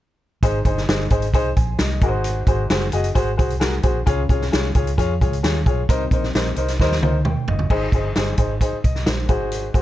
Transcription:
0.43 G#1 G#2 D#4 G#4 C5, kick, closed hi-hat
0.65 G1 D#4 G#4 C5, kick, closed hi-hat
0.77 snare
0.88 G1 D#4 G#4 C5, snare, closed hi-hat
1.10 G#1 D#4 G#4 C5, kick, closed hi-hat
1.22 closed hi-hat
1.34 C2 D#4 G#4 C5, kick, closed hi-hat
1.56 A#1 G#5, kick, closed hi-hat
1.79 C2 D#5, snare, closed hi-hat
2.01 G#1 G#2 F#4 G#4 A#4, kick, closed hi-hat
2.08 C5
2.24 closed hi-hat
2.47 G#1 F#4 G#4 C5, kick, closed hi-hat
2.70 F#1 F#4 G#4 C5, snare, closed hi-hat
2.92 F#1 F#4 G#4 D#5, closed hi-hat
3.04 closed hi-hat
3.15 G#1 F#4 G#4 C5, kick, closed hi-hat
3.37 C2 F#4 G#4 C5, kick, closed hi-hat
3.50 closed hi-hat
3.60 F#4 G#4 A#4, snare, closed hi-hat
3.83 A#1 F#4 G#4 C5, kick, closed hi-hat
4.06 C#2 C#3 F4 G#4 C#5, kick, closed hi-hat
4.29 C2 F4 G#4 C#5, kick, closed hi-hat
4.42 snare
4.52 C2 F4 G#4 C#5, snare, closed hi-hat
4.75 C#2 F4 G#4 C#5, kick, closed hi-hat
4.87 closed hi-hat
4.98 F2 F4 G#4 C#5, kick, closed hi-hat
5.21 C#2 F4 G#4 C#5, kick, closed hi-hat
5.33 closed hi-hat
5.43 D#2 F4 G#4 C#5, snare, closed hi-hat
5.66 B1 F4 G#4 C#5, kick, closed hi-hat
5.89 C2 C3 D#4 A#4 C5, kick, closed hi-hat
6.11 A#1 D#4 A#4 C5, kick, closed hi-hat
6.24 snare
6.35 A#1 D#4 A#4 C5, snare, closed hi-hat
6.56 C2 D#4 A#4 C5, closed hi-hat
6.68 snare, closed hi-hat
6.80 D#2 D#4 A#4 C5, kick, snare
6.92 snare
7.02 C#2 D#4 A#4 C5, high tom
7.24 D#2 G5, mid tom
7.47 G1 D#5, floor tom
7.59 floor tom
7.70 G#1 G#2 D#4 G#4 C5, kick, crash
7.92 G1 D#4 G#4 C5, kick, closed hi-hat
8.15 G1 D#4 G#4 C5, snare, closed hi-hat
8.37 G#1 D#4 G#4 C5, kick, closed hi-hat
8.61 D#4 G#4 C5, kick, closed hi-hat
8.73 muted fingered electric bass stroke
8.84 C2 D#5, kick, closed hi-hat
8.95 snare
9.06 A#1 C5, snare, closed hi-hat
9.28 G#1 G#2 F#4 G#4 C5, kick, closed hi-hat
9.52 closed hi-hat
9.74 G#1 F#4 G#4 C5, kick, closed hi-hat

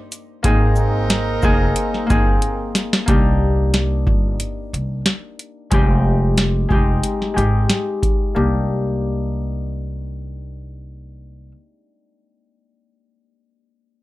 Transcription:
Already playing: A#3 D4 D#4 G4
0.12 closed hi-hat, shaker
0.43 G#1 A#3 C4 D#4 G#4 A#4, kick, closed hi-hat
0.76 shaker
1.10 snare, closed hi-hat
1.42 F1 A#3 C4 D#4 G#4, kick, shaker
1.76 closed hi-hat
1.94 snare
2.07 G1 A#3 C4 G#4, kick, closed hi-hat, shaker
2.13 D#4
2.42 closed hi-hat
2.75 snare, closed hi-hat, shaker
2.93 snare
3.06 C2 A#3 D4 G4, kick, closed hi-hat
3.11 D#4
3.74 snare, closed hi-hat
4.07 G1, kick
4.40 closed hi-hat
4.73 C2, closed hi-hat
5.06 snare, closed hi-hat
5.39 closed hi-hat
5.71 F1 G#3 C4 G4, kick, closed hi-hat
5.76 D#4
6.38 snare, closed hi-hat
6.69 F1 G#3 C4 G4, kick
6.75 D#4
7.03 closed hi-hat
7.22 snare
7.34 G#1 G#3 C4 G4, closed hi-hat
7.38 D#4
7.70 snare, closed hi-hat
8.03 kick, closed hi-hat
8.35 C2 A#3 D4 D#4 G4

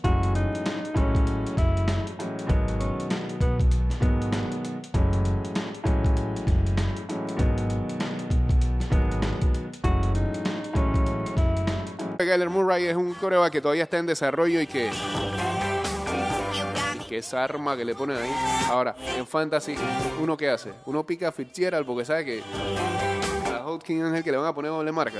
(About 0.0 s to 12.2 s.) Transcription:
0.04 F#1 A2 E3 F#3 G#3 C#4 F#4, kick, closed hi-hat
0.23 closed hi-hat
0.35 D#4, closed hi-hat
0.55 closed hi-hat
0.66 cross-stick, snare, closed hi-hat
0.85 closed hi-hat
0.94 A1 A2 E3 F#3 G#3 C#4, kick, closed hi-hat
1.15 kick, closed hi-hat
1.27 closed hi-hat
1.47 closed hi-hat
1.57 F#1 E4, kick, snare, closed hi-hat
1.77 closed hi-hat
1.88 cross-stick, snare, closed hi-hat
2.07 closed hi-hat
2.19 A2 E3 F#3 G#3 C#4, closed hi-hat
2.39 closed hi-hat
2.47 G#1 B2 D#3 F#3 G#3 B3, kick, closed hi-hat
2.68 closed hi-hat
2.79 C#4, closed hi-hat
3.00 closed hi-hat
3.10 cross-stick, snare, closed hi-hat
3.29 closed hi-hat
3.41 B1 B3, kick, closed hi-hat
3.60 kick, closed hi-hat
3.71 closed hi-hat
3.90 snare, closed hi-hat
4.00 G#1 B2 D#3 F#3 G#3 B3, kick, closed hi-hat
4.22 closed hi-hat
4.32 cross-stick, snare, closed hi-hat
4.52 closed hi-hat
4.65 closed hi-hat
4.84 closed hi-hat
4.94 F#1 A2 E3 F#3 G#3 C#4, kick, closed hi-hat
5.13 closed hi-hat
5.25 closed hi-hat
5.45 closed hi-hat
5.55 cross-stick, snare, closed hi-hat
5.75 closed hi-hat
5.84 A1 A2 E3 F#3 G#3 C#4, kick, closed hi-hat
6.04 kick, closed hi-hat
6.17 closed hi-hat
6.36 closed hi-hat
6.47 F#1, kick, snare, closed hi-hat
6.67 closed hi-hat
6.77 cross-stick, snare, closed hi-hat
6.97 closed hi-hat
7.09 A2 E3 F#3 G#3 C#4, closed hi-hat
7.29 closed hi-hat
7.37 G#1 B2 D#3 F#3 G#3 B3, kick, closed hi-hat
7.58 closed hi-hat
7.70 closed hi-hat
7.89 closed hi-hat
8.00 cross-stick, snare, closed hi-hat
8.19 closed hi-hat
8.30 B1, kick, closed hi-hat
8.49 kick, closed hi-hat
8.62 closed hi-hat
8.80 snare, closed hi-hat
8.90 G#1 B2 D#3 F#3 G#3 B3, kick, closed hi-hat
9.12 closed hi-hat
9.22 cross-stick, snare, closed hi-hat
9.42 kick, closed hi-hat
9.54 closed hi-hat
9.73 closed hi-hat
9.83 F#1 A2 E3 F#3 G#3 C#4 F#4, kick, closed hi-hat
10.03 closed hi-hat
10.15 D#4, closed hi-hat
10.34 closed hi-hat
10.45 cross-stick, snare, closed hi-hat
10.64 closed hi-hat
10.73 A1 A2 E3 F#3 G#3 C#4, kick, closed hi-hat
10.94 kick, closed hi-hat
11.07 closed hi-hat
11.26 closed hi-hat
11.37 F#1 E4, kick, snare, closed hi-hat
11.57 closed hi-hat
11.67 cross-stick, snare, closed hi-hat
11.87 closed hi-hat
11.98 A2 E3 F#3 G#3 C#4, closed hi-hat

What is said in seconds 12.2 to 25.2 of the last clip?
que Kyler Murray es un coreback que todavía está en desarrollo y que, me que esa arma que le ponen ahí. Ahora, en Fantasy, ¿uno qué hace? Uno pica a Fitzgerald porque sabe que a Hopkins es el que le van a poner doble marca.